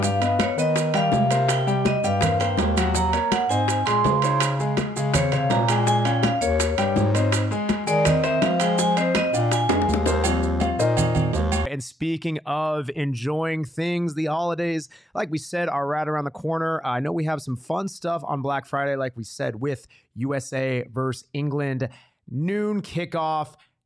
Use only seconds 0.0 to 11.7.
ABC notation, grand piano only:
X:1
M:4/4
L:1/8
Q:1/4=164
K:Eb
V:1 name="Grand piano"
[G,Gg] [=B,=B^d]2 [B,Bd]2 [G,Gg]2 [^A,^Ac]- | [^A,^Ac] [G,Gg]2 [G,Gg] [B,Bc] [B,Bc]2 [_G,_G_g] | [_G,_G_g] [B,B_d]2 [Cce]2 [A,Aa]2 [Ecd]- | [Ec_d] [A,Aa]2 [A,Aa] [Ccd] [C,cd]2 [A,Aa] |
[A,Aa] [_D_df]2 [B,Bd]2 [G,Gg]2 [Cce]- | [Cce] [A,Aa]2 [A,Aa] [Cce] [Cce]2 [A,Aa] | [A,Aa] [Cce]2 [Ddf]2 [A,Aa]2 [B,Bc] | z2 [Ff] [EBce]3 z2 |]
V:2 name="Grand piano" clef=bass
z8 | z8 | z8 | z8 |
z8 | z8 | z8 | [F,G,C]3 z4 z |]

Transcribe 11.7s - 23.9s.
And speaking of enjoying things, the holidays, like we said, are right around the corner. I know we have some fun stuff on Black Friday, like we said, with USA versus England. Noon kickoff